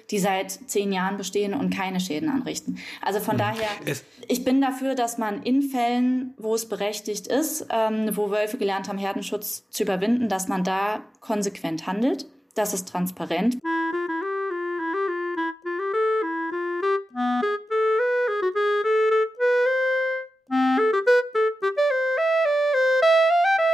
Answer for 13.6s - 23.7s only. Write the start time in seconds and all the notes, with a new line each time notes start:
13.64 E4
13.92 F4
14.08 E4
14.22 G4
14.50 F4
14.80 E4
14.94 G4
15.08 F4
15.36 E4
15.65 F4
15.79 G4
15.93 A4
16.23 E4
16.51 F4
16.82 G4
17.13 B3
17.42 G#4
17.71 A4
17.99 B4
18.28 G#4
18.42 F#4
18.55 G#4
18.84 A4
19.11 A4
19.39 B4
19.66 C5
20.50 C4
20.78 A4
20.93 G4
21.07 B4
21.35 A4
21.62 G4
21.77 D5
21.91 C5
22.17 E5
22.45 D5
22.74 C5
23.02 E5
23.30 F5
23.45 G5
23.58 E5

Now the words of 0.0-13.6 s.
die seit zehn Jahren bestehen und keine Schäden anrichten. Also von mhm. daher, es ich bin dafür, dass man in Fällen, wo es berechtigt ist, ähm, wo Wölfe gelernt haben, Herdenschutz zu überwinden, dass man da konsequent handelt, dass es transparent